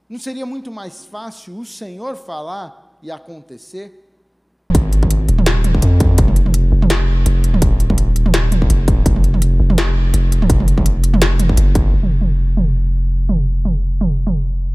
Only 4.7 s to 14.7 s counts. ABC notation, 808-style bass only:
X:1
M:4/4
L:1/8
Q:"Swing 16ths" 1/4=167
K:Ebdor
V:1 name="808-style bass" clef=bass
A,,,3 E,,,3 F,,2 | F,,,3 F,,,3 F,,,2 | E,,,6 F,,,2 | F,,,3 F,,,3 F,,,2 |
F,,,6 G,,,2 | F,,,8- | F,,,8 |]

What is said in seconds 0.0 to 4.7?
Não seria muito mais fácil o Senhor falar e acontecer?